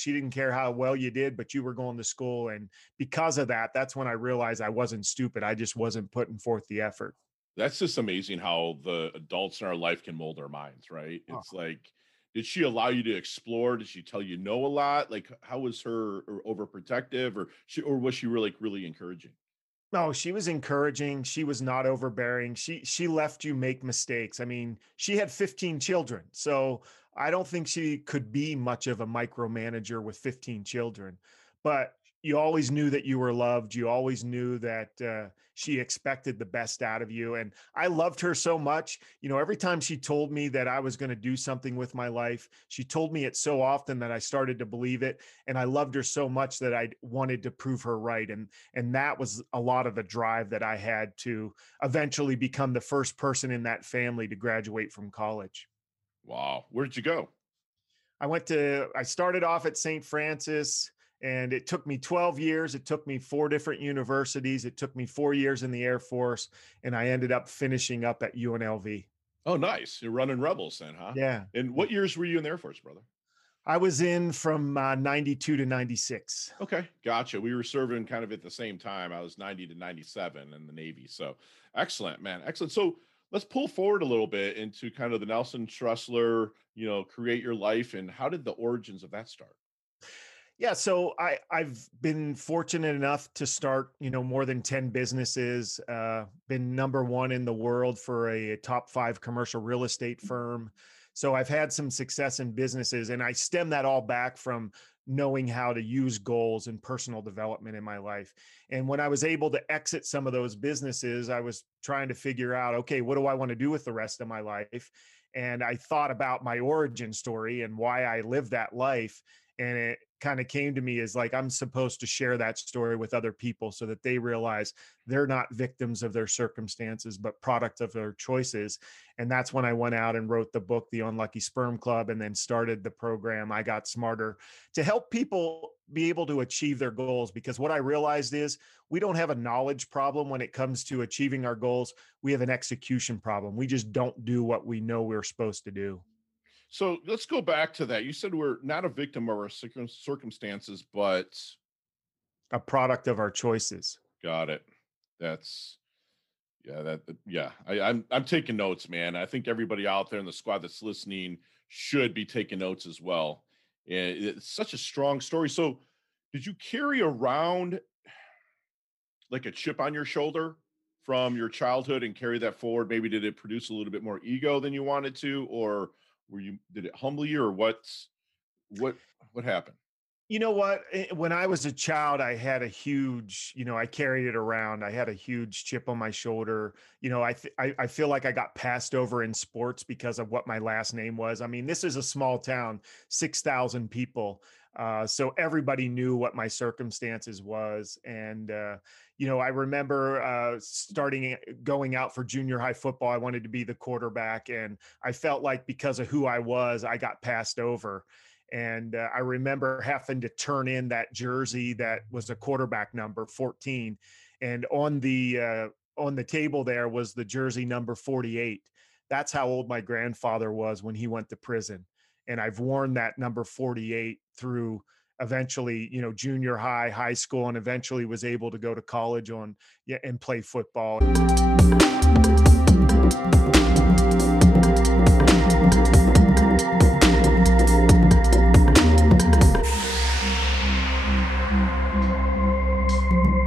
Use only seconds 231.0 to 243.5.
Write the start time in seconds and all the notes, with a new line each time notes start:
Already playing: A#1 C4 G4 G5
231.15 cross-stick, closed hi-hat
231.29 closed hi-hat
231.37 closed hi-hat
231.59 kick, open hi-hat
231.72 cross-stick
231.81 snare, clap, closed hi-hat
232.02 D2, closed hi-hat
232.16 kick
232.24 cross-stick, closed hi-hat
232.37 closed hi-hat
232.46 kick, open hi-hat
232.67 C2 A#4 F5, kick, closed hi-hat, high bongo, high conga
232.82 low conga
232.89 cross-stick, closed hi-hat
233.03 high bongo
233.11 closed hi-hat
233.25 high conga
233.33 kick, open hi-hat
233.46 high bongo, low conga
233.54 A#1, snare, clap, closed hi-hat
233.76 closed hi-hat, high bongo, low conga
233.90 high conga
233.98 A#1, closed hi-hat
234.11 closed hi-hat
234.20 open hi-hat, high bongo
234.41 kick, closed hi-hat, high conga
234.55 high bongo, low conga
234.63 cross-stick, closed hi-hat
234.77 closed hi-hat
234.85 closed hi-hat
234.98 high bongo, high conga
235.06 kick, open hi-hat
235.20 cross-stick, low conga
235.27 A#1, snare, clap, closed hi-hat, high bongo
235.50 closed hi-hat
235.64 high conga, low conga
235.72 A#1, cross-stick, closed hi-hat, high bongo
235.85 closed hi-hat
235.93 kick, open hi-hat
236.07 high bongo
236.15 C2, kick, closed hi-hat, high conga
236.29 low conga
236.37 cross-stick, closed hi-hat
236.51 high bongo
236.59 closed hi-hat
236.72 high conga
236.80 kick, open hi-hat, high bongo
236.94 low conga
237.02 A#1, snare, clap, closed hi-hat
237.24 closed hi-hat, high bongo, low conga
237.37 high conga
237.46 A#1, closed hi-hat
237.59 closed hi-hat, high bongo
237.67 open hi-hat
237.89 kick, closed hi-hat, high conga
238.02 high bongo, low conga
238.11 kick, cross-stick, closed hi-hat
238.24 closed hi-hat
238.33 closed hi-hat, high bongo
238.46 high conga
238.54 kick, open hi-hat
238.68 cross-stick, low conga
238.76 D#2, snare, clap, closed hi-hat, high bongo
238.98 closed hi-hat
239.11 kick, high bongo, high conga, low conga
239.20 cross-stick, closed hi-hat
239.33 cross-stick, closed hi-hat
239.41 kick, open hi-hat
239.54 cross-stick, high bongo
239.63 C2 G3 C4 C5, downlifter
240.28 open hi-hat
241.15 open hi-hat
242.02 open hi-hat
242.89 open hi-hat
243.11 A#3, high conga
243.24 low conga